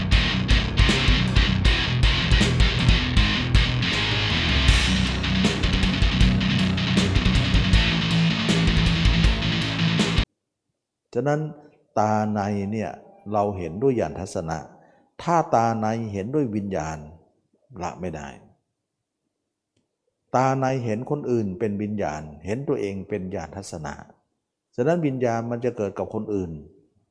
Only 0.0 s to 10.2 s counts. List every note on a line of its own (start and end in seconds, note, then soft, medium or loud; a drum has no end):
0.00 0.11 B0 medium
0.12 0.30 D#1 medium
0.12 0.30 D#2 medium
0.12 0.30 A#2 medium
0.12 0.31 D#3 medium
0.12 kick loud
0.12 china medium
0.30 0.49 B0 medium
0.30 0.46 B1 medium
0.30 0.46 F#2 medium
0.49 0.59 B0 loud
0.49 0.58 B1 medium
0.49 0.58 F#2 loud
0.49 kick loud
0.49 china medium
0.59 0.78 B0 medium
0.59 0.75 B1 medium
0.59 0.75 F#2 medium
0.78 1.06 C1 loud
0.78 1.06 C2 medium
0.78 1.07 G2 medium
0.78 1.07 C3 loud
0.78 kick loud
0.89 snare loud
0.89 china medium
1.08 1.17 E1 loud
1.08 1.17 E2 medium
1.08 1.17 B2 medium
1.08 kick loud
1.18 1.35 B0 medium
1.18 1.33 B1 medium
1.18 1.33 F#2 medium
1.27 china medium
1.36 1.45 B0 loud
1.36 1.45 B1 medium
1.36 1.45 F#2 medium
1.36 kick loud
1.46 1.64 B0 medium
1.46 1.61 B1 medium
1.46 1.61 F#2 medium
1.65 1.83 E1 medium
1.65 1.83 E2 medium
1.65 1.83 B2 loud
1.65 1.84 E3 medium
1.65 kick loud
1.65 china medium
1.85 2.02 E1 medium
1.85 1.99 E2 medium
1.85 2.00 B2 medium
2.03 2.21 F1 medium
2.03 2.22 F2 loud
2.03 2.22 C3 loud
2.03 2.22 F3 loud
2.03 kick loud
2.03 china medium
2.22 2.31 E1 medium
2.22 2.31 E2 medium
2.22 2.32 B2 medium
2.31 2.40 E1 loud
2.31 2.41 E2 medium
2.31 2.41 B2 loud
2.31 kick loud
2.41 2.59 E1 medium
2.41 2.57 E2 medium
2.41 2.57 B2 medium
2.41 snare loud
2.41 china medium
2.60 2.69 F1 loud
2.60 2.69 F2 medium
2.60 2.69 C3 medium
2.60 kick loud
2.70 2.79 E1 medium
2.70 2.79 E2 medium
2.70 2.79 B2 medium
2.79 2.88 E1 medium
2.79 2.88 E2 medium
2.79 2.88 B2 medium
2.79 china medium
2.88 2.97 E1 medium
2.88 2.97 E2 loud
2.88 2.98 B2 loud
2.88 kick loud
2.98 3.16 E1 medium
2.98 3.13 E2 medium
2.98 3.14 B2 medium
3.17 3.35 G#1 medium
3.17 3.35 G#2 medium
3.17 3.36 D#3 loud
3.17 3.36 G#3 medium
3.17 kick loud
3.17 china medium
3.36 3.54 E1 medium
3.36 3.52 E2 medium
3.36 3.52 B2 medium
3.55 3.64 E1 medium
3.55 3.64 E2 medium
3.55 3.64 B2 loud
3.55 kick loud
3.55 china medium
3.64 3.82 E1 medium
3.64 3.80 E2 medium
3.64 3.80 B2 medium
3.82 3.91 F1 medium
3.82 3.92 F2 medium
3.82 3.92 C3 medium
3.92 4.28 G#1 loud
3.92 4.30 G#2 medium
3.92 4.30 D#3 loud
3.92 4.31 G#3 loud
3.92 snare medium
4.11 high tom medium
4.30 4.48 E1 medium
4.30 4.49 E2 loud
4.30 4.50 B2 loud
4.30 4.50 E3 loud
4.30 mid tom medium
4.49 4.67 F1 loud
4.49 4.67 F2 medium
4.49 4.68 C3 loud
4.49 4.69 F3 medium
4.49 floor tom loud
4.68 4.84 B0 medium
4.68 4.86 B1 medium
4.68 4.85 F#2 medium
4.68 4.87 B2 medium
4.68 kick loud
4.68 crash loud
4.68 crash medium
4.87 5.03 B0 medium
4.87 4.96 B1 medium
4.87 4.95 F#2 medium
4.96 5.04 B1 medium
4.96 5.05 F#2 medium
5.05 5.22 B0 medium
5.05 5.23 B1 medium
5.05 5.23 F#2 medium
5.05 crash medium
5.24 5.41 B0 loud
5.24 5.34 B1 medium
5.24 5.34 F#2 medium
5.35 5.42 B1 medium
5.35 5.43 F#2 medium
5.43 5.59 B0 loud
5.43 5.61 B1 medium
5.43 5.62 F#2 loud
5.43 snare loud
5.43 crash medium
5.63 5.79 B0 medium
5.63 5.72 B1 medium
5.63 5.71 F#2 medium
5.63 kick medium
5.73 5.82 B1 medium
5.73 5.82 F#2 medium
5.73 kick medium
5.83 5.98 F#1 medium
5.83 5.92 B1 medium
5.83 5.92 F#2 loud
5.83 kick medium
5.83 crash medium
5.93 6.02 B1 medium
5.93 6.01 F#2 medium
6.02 6.17 B0 loud
6.02 6.11 B1 medium
6.02 6.10 F#2 medium
6.02 kick medium
6.11 6.21 B1 medium
6.11 6.21 F#2 medium
6.20 6.36 B0 medium
6.20 6.38 B1 medium
6.20 6.39 F#2 medium
6.20 kick loud
6.20 crash medium
6.40 6.55 B0 medium
6.40 6.49 B1 medium
6.40 6.49 F#2 medium
6.50 6.57 B1 medium
6.50 6.57 F#2 loud
6.58 6.74 B0 loud
6.58 6.76 B1 medium
6.58 6.76 F#2 loud
6.58 crash medium
6.77 6.93 B0 medium
6.77 6.86 B1 medium
6.77 6.86 F#2 medium
6.87 6.95 B1 medium
6.87 6.96 F#2 medium
6.96 7.12 B0 loud
6.96 7.14 B1 medium
6.96 7.14 F#2 medium
6.96 snare loud
6.96 crash medium
7.16 7.24 B1 medium
7.16 7.31 B1 medium
7.16 7.24 F#2 medium
7.16 kick medium
7.25 7.33 B1 medium
7.25 7.34 F#2 medium
7.25 kick medium
7.35 7.50 B0 medium
7.35 7.44 B1 medium
7.35 7.44 F#2 loud
7.35 kick medium
7.35 crash medium
7.45 7.54 B1 medium
7.45 7.54 F#2 medium
7.54 7.69 G1 medium
7.54 7.63 B1 medium
7.54 7.63 F#2 medium
7.54 kick loud
7.64 7.73 B1 medium
7.64 7.73 F#2 medium
7.73 7.88 A1 medium
7.73 7.91 A2 medium
7.73 7.91 E3 medium
7.73 7.91 A3 loud
7.73 kick loud
7.73 crash medium
7.91 8.06 A1 medium
7.91 8.01 A2 medium
7.91 8.00 E3 medium
8.01 8.09 A2 medium
8.01 8.10 E3 medium
8.10 8.25 A1 medium
8.10 8.28 A2 medium
8.10 8.28 E3 loud
8.10 crash medium
8.29 8.45 A1 loud
8.29 8.38 A2 medium
8.29 8.38 E3 medium
8.39 8.48 A2 medium
8.39 8.48 E3 medium
8.49 8.64 A1 loud
8.49 8.66 A2 medium
8.49 8.66 E3 medium
8.49 snare loud
8.49 crash medium
8.67 8.82 A1 medium
8.67 8.77 A2 medium
8.67 8.76 E3 medium
8.67 kick medium
8.77 8.84 A2 medium
8.77 8.85 E3 medium
8.77 kick medium
8.86 9.02 E1 loud
8.86 8.95 A2 medium
8.86 8.94 E3 loud
8.86 kick medium
8.86 crash medium
8.95 9.04 A2 medium
8.95 9.03 E3 medium
9.05 9.20 A1 loud
9.05 9.13 A2 medium
9.05 9.12 E3 medium
9.05 kick loud
9.13 9.22 A2 medium
9.13 9.22 E3 loud
9.23 9.39 A1 loud
9.23 9.41 A2 medium
9.23 9.41 E3 medium
9.23 kick loud
9.23 crash medium
9.43 9.58 A1 medium
9.43 9.51 A2 medium
9.43 9.51 E3 loud
9.52 9.60 A2 medium
9.52 9.60 E3 medium
9.61 9.77 A1 medium
9.61 9.78 A2 medium
9.61 9.78 E3 medium
9.61 crash medium
9.79 9.96 A1 loud
9.79 9.87 A2 medium
9.79 9.87 E3 medium
9.88 9.96 A2 medium
9.88 9.97 E3 medium
9.98 10.15 A1 loud
9.98 10.16 A2 medium
9.98 10.15 E3 medium
9.98 snare loud
9.98 crash medium
10.17 10.24 A1 medium
10.17 10.24 A2 medium
10.17 10.24 E3 medium
10.17 kick medium